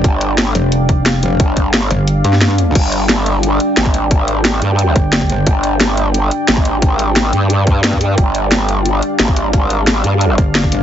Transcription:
<<
  \new Staff \with { instrumentName = "Ambient pad" } { \time 4/4 \key c \minor \tempo 4 = 177 << { f''1~ | f''1 | g''1~ | g''1~ |
g''1~ | g''1 | f''1~ | f''1 | } \\ { <g d' d''>1~ | <g d' d''>1 | <g d' d''>1~ | <g d' d''>1~ |
<g d' d''>1~ | <g d' d''>1~ | <g d' d''>1~ | <g d' d''>1 | } >> }
  \new Staff \with { instrumentName = "Wobble bass" } { \clef bass \time 4/4 \key c \minor g,,4. r2 r8 | g,,4. r2 r8 | g,,2~ g,,8 r8 aes,,4~ | aes,,4. g,4 r4. |
g,,2~ g,,8 r8 aes,,4~ | aes,,4. g,2~ g,8 | g,,2~ g,,8 r8 aes,,4~ | aes,,4. g,4 r4. | }
  \new Staff \with { instrumentName = "Wobble bass" } { \clef bass \time 4/4 \key c \minor r4. f,,2~ f,,8 | r4. g,,4 g,4. | r1 | r2 r8 g,,4. |
r1 | r1 | r1 | r2 r8 g,,4. | }
  \new DrumStaff \with { instrumentName = "Drums" } \drummode { \time 4/4 <hh bd>8 hh8 <hh sn>8 hh8 hh8 <hh bd>8 <hh sn>8 hh8 | <hh bd>8 <hh bd>8 <hh sn>8 hh8 hh8 hh16 sn16 <hh sn>8 hh8 | <cymc hh bd>8 hh8 <hh sn>8 hh8 hh8 hh8 <hh sn>16 bd16 hh8 | <hh bd>8 hh8 <hh sn>8 hh8 hh8 <hh bd>8 <hh sn>16 bd16 hh8 |
<hh bd>8 hh8 <hh sn>8 hh8 hh8 hh8 <hh sn>16 bd16 hh8 | <hh bd>8 hh8 <hh sn>8 hh8 hh8 <hh bd>8 <hh sn>16 bd16 hh8 | <hh bd>8 hh8 <hh sn>8 hh8 hh8 hh8 <hh sn>16 bd16 hh8 | <hh bd>8 hh8 <hh sn>8 hh8 hh8 <hh bd>8 <hh sn>16 bd16 hh8 | }
>>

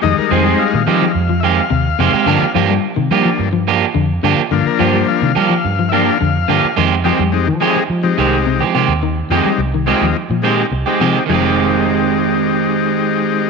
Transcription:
<<
  \new Staff \with { instrumentName = "Transistor combo organ" } { \time 4/4 \key f \dorian \tempo 4 = 106 ees''16 bes'16 c''8 f''4. <e'' f''>4.~ | <e'' f''>8 r2. r8 | f''16 bes'16 c''8 f''4. <e'' f''>4. | r8 <aes c' ees' g'>16 r16 <aes c' ees' g'>16 r16 <aes c' ees' aes'>8 r16 <aes c' ees' g'>4 r8. |
r8 <aes c' ees' g'>8 r8 <aes c' ees' f'>8 r8 <aes c' ees' g'>8 r16 <aes c' ees' g'>8. | <aes c' ees' g'>1 | }
  \new Staff \with { instrumentName = "Transistor combo organ" } { \time 4/4 \key f \dorian <g aes ees'>4. <g aes ees'>8 r2 | r4. <f bes d'>8 r2 | <f bes d'>4. r4 <f bes d'>8 r4 | r1 |
r1 | r1 | }
  \new Staff \with { instrumentName = "Clean electric guitar" } { \time 4/4 \key f \dorian r8 <ees aes c'>16 <aes c'>16 r8 <ees aes c' g'>16 r8. <ees aes c' g'>16 r8. <ees aes c' g'>16 <aes c' g'>16 | <f bes d' g'>16 r16 <f bes d' g'>16 r8. <f bes g'>16 r8. <f bes d' g'>16 r8. <f bes d' g'>16 r16 | r8 <f bes d' g'>16 r8. <f bes d' g'>16 r8. <f bes d' g'>16 r8. <f bes d' g'>16 r16 | <ees aes c' g'>16 r16 <ees aes c' g'>16 r8. <ees aes c' g'>16 r8. <ees aes c' g'>16 r8 <aes c' g'>16 <ees aes c' g'>16 r16 |
r8 <ees aes c' g'>16 r8. <ees aes c' g'>16 r8. <ees aes c' g'>16 r8 <aes c' g'>16 <ees aes c' g'>16 r16 | <ees aes c' g'>1 | }
  \new Staff \with { instrumentName = "Clean electric guitar" } { \clef bass \time 4/4 \key f \dorian ees8 f16 r8 ees8 f8 f8 r16 c8 c8 | d8 f16 g8 ees8 f8 f8 r16 d8 d8 | d8 f16 g8 ees8 f8 f8 r16 d8 d8 | ees8 f16 g8 ees8 r8 f8 r16 c8 c8 |
ees8 f16 g8 ees8 f8 f8 r8. c8 | f8 r2. r8 | }
  \new Staff \with { instrumentName = "Fingered electric bass" } { \clef bass \time 4/4 \key f \dorian f,16 r16 f,8 r16 bes,16 f16 r16 f,4 ees,8 f,16 r16 | g,16 r16 g,8 r16 c16 g16 r16 g,4 f,8 g,16 r16 | g,16 r16 g,8 r16 c16 g16 r16 g,4 f,8 g,16 r16 | f,8. f,8 f8. f8 c,8. f8 ees,16~ |
ees,8 f,16 r16 c,8. ees,16 r16 bes,8. c,16 r16 f16 r16 | f,,1 | }
>>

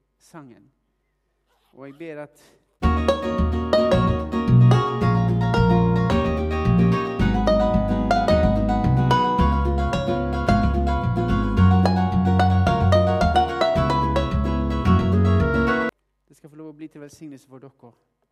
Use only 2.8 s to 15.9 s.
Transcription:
<<
  \new Staff \with { instrumentName = "Five-string banjo" } { \time 4/4 \key ees \minor \tempo 4 = 110 r8 des''8~ \tuplet 3/2 { des''4 ees''8 } des''4. aes'8~ | aes'4 bes'4 des''4. r8 | r8 ees''8~ \tuplet 3/2 { ees''4 f''8 } ees''4. ces''8~ | ces''4 des''4 f''4. r8 |
r8 aes''4 ges''8 f''8 ees''8 f''16 ges''8 fes''16~ | fes''16 ces''8 des''4. r4. r16 | }
  \new Staff \with { instrumentName = "Cavaquinho" } { \time 4/4 \key ees \minor <ges' bes' des'' ees''>16 <bes' des'' ees''>16 r16 <bes' des'' ees''>8 <bes' des'' ees''>8 <bes' des'' ees''>16 <ges' bes' des'' ees''>16 <bes' des'' ees''>16 r16 <bes' des'' ees''>8 <bes' des'' ees''>16 <ges' bes' des'' ees''>16 <bes' des'' ees''>16 | <aes' des'' f'' bes''>16 <des'' f'' bes''>16 r16 <des'' f'' bes''>8 <des'' f'' bes''>8 <des'' f'' bes''>16 <ees' g' des'' ees''>16 <g' des'' ees''>16 r16 <g' des'' ees''>8 <g' des'' ees''>16 <ees' g' des'' ees''>16 <g' des'' ees''>16 | <ees' aes' ces'' ges''>16 <aes' ces'' ges''>16 r16 <aes' ces'' ges''>8 <aes' ces'' ges''>8 <aes' ces'' ges''>16 <ees' aes' ces'' ges''>16 <aes' ces'' ges''>16 r16 <aes' ces'' ges''>8 <aes' ces'' ges''>16 <ees' aes' ces'' ges''>16 <aes' ces'' ges''>16 | <f' ces'' des'' f''>16 <ces'' des'' f''>16 r16 <ces'' des'' f''>8 <ces'' des'' f''>8 <ces'' des'' f''>16 <f' ces'' des'' f''>16 <ces'' des'' f''>16 r16 <ces'' des'' f''>8 <ces'' des'' f''>16 <f' ces'' des'' f''>16 <ces'' des'' f''>16 |
<f' bes' des'' ges''>16 <bes' des'' ges''>16 r16 <bes' des'' ges''>8 <bes' des'' ges''>8 <bes' des'' ges''>16 <f' bes' des'' ges''>16 <bes' des'' ges''>16 r16 <bes' des'' ges''>8 <bes' des'' ges''>16 <f' bes' des'' ges''>16 <bes' des'' ges''>16 | <fes' ces'' des'' fes''>16 <ces'' des'' fes''>16 r16 <ces'' des'' fes''>8 <ces'' des'' fes''>8 <ces'' des'' fes''>16 <ges' bes' des'' fes''>16 <bes' des'' fes''>16 r16 <bes' des'' fes''>8 <bes' des'' fes''>16 <ges' bes' des'' fes''>16 <bes' des'' fes''>16 | }
  \new Staff \with { instrumentName = "Clarinet" } { \time 4/4 \key ees \minor r1 | r1 | r1 | r1 |
r1 | r2 ges'8 aes'8 bes'8 ces''8 | }
  \new Staff \with { instrumentName = "Nylon-string guitar" } { \time 4/4 \key ees \minor << { <bes des' ges'>8 r16 <bes des' ges'>8 <bes des' ges'>8 <bes des' ges'>16 <bes des' ges'>8 r16 <bes des' ges'>8. <bes des' ges'>16 r16 | <aes des' f'>8 <aes des' f'>8. <aes des' f'>8. <bes des' g'>8 <bes des' g'>8. <bes des' g'>8. | <ges ces' ees'>16 r16 <ges ces' ees'>8 r16 <ges ces' ees'>8. <ges ces' ees'>16 r16 <ges ces' ees'>8. <ges ces' ees'>8. | <aes ces' f'>16 r16 <aes ces' f'>8 r16 <aes ces' f'>8. <aes ces' f'>8 <aes ces' f'>8 r16 <aes ces' f'>8. |
<des' f' bes'>8 <des' f' bes'>8. <des' f' bes'>8. <des' f' bes'>16 r16 <des' f' bes'>8 r16 <des' f' bes'>8. | <ces' fes' aes'>8 <ces' fes' aes'>8 r16 <ces' fes' aes'>8. <fes bes des'>8 <fes bes des'>8. <fes bes des'>8. | } \\ { ees4 bes,4 ees4 bes,4 | bes,4 f,4 ees4 bes,4 | aes,4 ees4 aes,4 ees4 | des4 aes,4 des4 aes,4 |
ges4 des4 ges4 des4 | des4 aes,4 ges,4 des4 | } >> }
  \new Staff \with { instrumentName = "Upright bass" } { \clef bass \time 4/4 \key ees \minor ees,4 ees,4 bes,,16 ees,8. ces,8 r8 | bes,,4 bes,,4 ees,16 ees,8. bes,,8 r8 | aes,,4 aes,,4 ees,16 aes,,8. c,8 r8 | des,4 des,4 aes,,16 des,8. bes,,8 aes,,8 |
ges,4 ges,4 des,16 ges,8. ees,8 r8 | des,4 des,4 ges,16 ges,8. des,8 r8 | }
>>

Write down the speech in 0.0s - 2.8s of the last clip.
sangen. Og jeg ber at